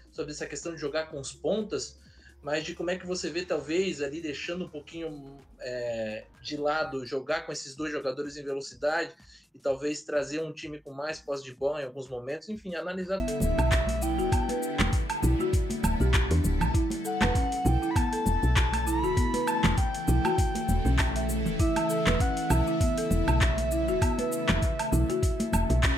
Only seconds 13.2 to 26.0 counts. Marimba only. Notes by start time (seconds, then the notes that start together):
13.28 A4
14.02 E4
14.18 F#4
14.32 B3
14.49 B4
15.23 E4
15.40 F#4
16.01 G4
16.31 D4
16.74 E4
17.05 A4
17.21 B4
17.35 C#4
17.65 E4
17.82 E4
17.96 B3
18.13 A4
18.87 E4
19.04 F#4
19.17 B3
19.34 B4
20.08 E4
20.25 F#4
20.86 C#4
20.99 E5
21.16 E5
21.60 E4
21.90 A4
22.07 B4
22.20 C#4
22.51 E4
22.67 E4
22.81 B3
22.98 A4
23.72 E4
23.88 F#4
24.02 B3
24.19 B4
24.93 E4
25.10 F#4
25.70 E5
25.84 C#4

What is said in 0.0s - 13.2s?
Sobre essa questão de jogar com os pontas, mas de como é que você vê, talvez, ali deixando um pouquinho é, de lado, jogar com esses dois jogadores em velocidade e talvez trazer um time com mais posse de bola em alguns momentos, enfim, analisar